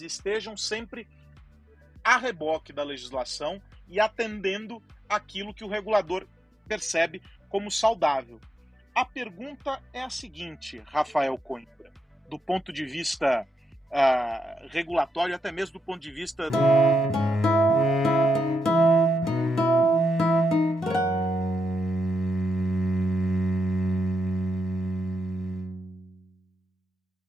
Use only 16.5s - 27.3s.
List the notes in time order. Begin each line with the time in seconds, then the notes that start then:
16.53 C#3 E4
17.14 G#2 C#4
17.44 E4
17.74 C#3
18.05 E4
18.35 D#4
18.65 E3 E4
19.26 B2 D#4
19.57 E4
19.88 E3
20.20 E4
20.51 D#4
20.82 F#2 F#4
20.86 A#4
20.90 C#5
20.94 F#5